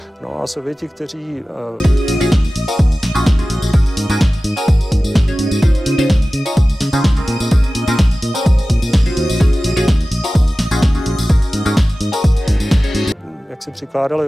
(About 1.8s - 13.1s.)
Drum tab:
HH |xxoxxxoxxxoxxxox|xxoxxxoxxxoxxxox|xxoxxxoxxxoxxxox|xxoxxxoxxxoxxxox|
TB |xx-xxx-xxx-xxx-x|xx-x-x-xxx-xxx-x|xx-xxx-xxx-xxx-x|xx-xxx-xxx-xxx-x|
SD |----o-----o-o---|----o-------o---|----o-----o-o---|----o-------o---|
BD |o---o---o---o---|o---o---o-o-o---|o---o---o---o---|o---o---o-o-o---|

HH |xxoxxxoxxxoxxxox|xxoxxxoxxxoxxxox|
TB |xx-xxx-xxx-xxx-x|xx-xxx-x-x-xxx-x|
SD |----o-----o-o---|----o-------o---|
BD |o---o---o---o---|o---o---o-o-o---|